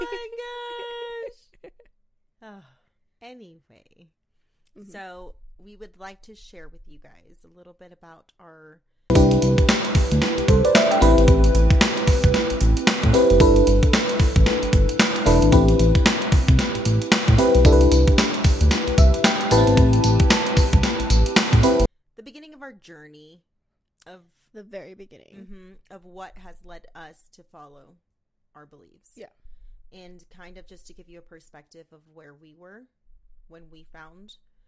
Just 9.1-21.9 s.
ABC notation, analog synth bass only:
X:1
M:4/4
L:1/16
Q:"Swing 16ths" 1/4=113
K:Am
V:1 name="Analog synth bass" clef=bass
C,,2 C,, z3 D,, D,, z C,, C,, z3 A,,, ^G,,, | A,,,2 A,,, z3 C,, C,, z A,,, A,,, z2 A,, z ^F,,, | G,,,2 G,,, z3 A,,, A,,, z G,,, G,,, z3 E,,, ^G,,, | A,,,2 A,,, z3 C,, C,, z A,,, A,,, z2 A,, z B,,, |
C,,2 C,, z3 D,, D,, z C,, C,, z3 A,,, ^G,,, | A,,,2 A,,, z3 C,, C,, z A,,, A,,, z2 A,, z ^F,,, |]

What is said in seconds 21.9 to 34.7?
the beginning of our journey of the very beginning. mhm, of what has led us to follow our beliefs. Yeah. And kind of just to give you a perspective of where we were when we found,